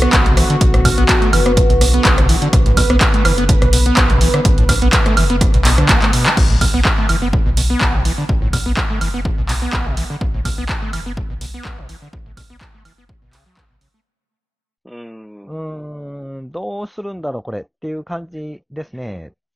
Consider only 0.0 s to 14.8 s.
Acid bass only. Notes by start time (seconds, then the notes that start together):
0.02 B3
0.26 B2
0.37 E3
0.50 D3
0.61 B2
0.74 A2
0.85 B2
0.98 B3
1.22 A3
1.33 E3
1.46 B3
1.57 A2
1.70 B2
1.81 B2
1.94 B3
2.18 B2
2.29 E3
2.42 D3
2.53 B2
2.66 A2
2.77 B2
2.90 B3
3.14 A3
3.25 E3
3.38 B3
3.49 A2
3.62 B2
3.73 B2
3.86 B3
4.10 B2
4.21 E3
4.34 D3
4.45 B2
4.58 A2
4.69 B2
4.82 B3
5.06 A3
5.17 E3
5.30 B3
5.41 A2
5.54 B2
5.65 B2
5.78 D3
5.89 B3
6.02 A3
6.13 B2
6.26 B3
6.37 B2
6.50 A2
6.61 B2
6.74 B3
6.98 A3
7.09 E3
7.22 B3
7.33 A2
7.46 B2
7.57 B2
7.70 B3
7.94 B2
8.05 E3
8.18 D3
8.29 B2
8.42 A2
8.53 B2
8.66 B3
8.90 A3
9.01 E3
9.14 B3
9.25 A2
9.38 B2
9.49 B2
9.62 B3
9.86 B2
9.97 E3
10.10 D3
10.21 B2
10.34 A2
10.45 B2
10.58 B3
10.82 A3
10.93 E3
11.06 B3
11.17 A2
11.30 B2
11.41 B2
11.54 B3
11.78 B2
11.89 E3
12.02 D3
12.13 B2
12.26 A2
12.37 B2
12.50 B3
12.74 A3
12.85 E3
12.98 B3
13.09 A2
13.22 B2
13.33 C#3
13.46 F#3
13.57 C#3
13.70 B2
13.81 C#3
13.94 A3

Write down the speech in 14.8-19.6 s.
うん。うーん、どうするんだろうこれっていう感じですね。